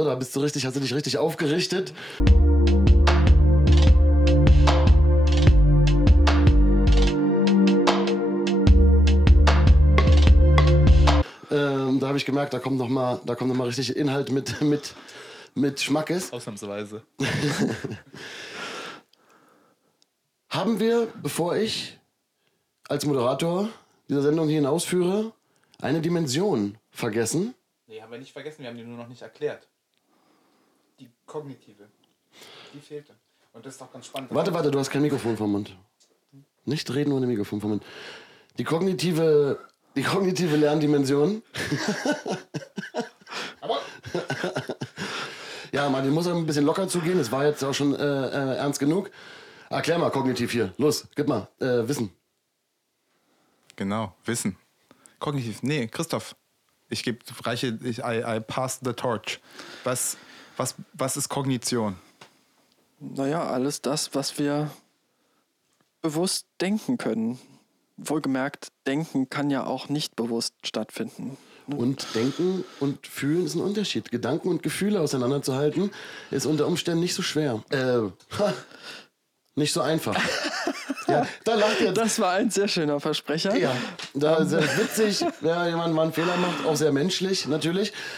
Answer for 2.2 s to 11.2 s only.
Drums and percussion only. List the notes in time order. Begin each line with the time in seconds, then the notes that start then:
2.27 kick, closed hi-hat
2.67 closed hi-hat
2.87 kick, closed hi-hat
3.07 clap, closed hi-hat
3.27 kick, closed hi-hat
3.67 closed hi-hat
3.72 closed hi-hat
3.77 closed hi-hat
3.82 closed hi-hat
3.87 kick, closed hi-hat
4.27 closed hi-hat
4.47 kick, open hi-hat
4.67 clap, closed hi-hat
4.87 kick, closed hi-hat
5.27 closed hi-hat
5.32 closed hi-hat
5.37 closed hi-hat
5.42 closed hi-hat
5.47 kick, closed hi-hat
5.87 closed hi-hat
6.07 kick, closed hi-hat
6.27 clap, closed hi-hat
6.47 kick, closed hi-hat
6.87 closed hi-hat
6.92 closed hi-hat
6.97 closed hi-hat
7.02 closed hi-hat
7.07 closed hi-hat
7.47 closed hi-hat
7.67 closed hi-hat
7.87 clap, closed hi-hat
8.07 closed hi-hat
8.47 closed hi-hat
8.67 kick, closed hi-hat
9.07 closed hi-hat
9.27 kick, closed hi-hat
9.47 clap, closed hi-hat
9.67 kick, closed hi-hat
9.98 cross-stick
10.07 closed hi-hat
10.12 closed hi-hat
10.17 closed hi-hat
10.22 closed hi-hat
10.27 kick, closed hi-hat
10.58 cross-stick
10.67 closed hi-hat
10.87 kick, open hi-hat
11.07 clap, closed hi-hat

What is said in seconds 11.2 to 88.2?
Ähm, da habe ich gemerkt, da kommt noch mal, da kommt noch mal richtig Inhalt mit, mit, mit Schmackes. Ausnahmsweise. Haben wir, bevor ich als Moderator dieser Sendung hier hinausführe, eine Dimension vergessen? Nee, haben wir nicht vergessen, wir haben die nur noch nicht erklärt. Die kognitive. Die fehlte. Und das ist doch ganz spannend. Warte, warte, du hast kein Mikrofon vom Mund. Nicht reden ohne Mikrofon vom Mund. Die kognitive, die kognitive Lerndimension. Aber ja, man muss auch ein bisschen locker zugehen. Es war jetzt auch schon äh, äh, ernst genug. Erklär mal kognitiv hier. Los, gib mal. Äh, Wissen. Genau, Wissen. Kognitiv. Nee, Christoph. Ich gebe, reiche, ich, I, I pass the torch. Was, was, was ist Kognition? Naja, alles das, was wir bewusst denken können. Wohlgemerkt, denken kann ja auch nicht bewusst stattfinden. Und Denken und Fühlen ist ein Unterschied. Gedanken und Gefühle auseinanderzuhalten, ist unter Umständen nicht so schwer. Äh, ha, nicht so einfach. ja, da lacht ihr. Das war ein sehr schöner Versprecher. Ja, da ist sehr witzig, wenn jemand mal einen Fehler macht, auch sehr menschlich natürlich.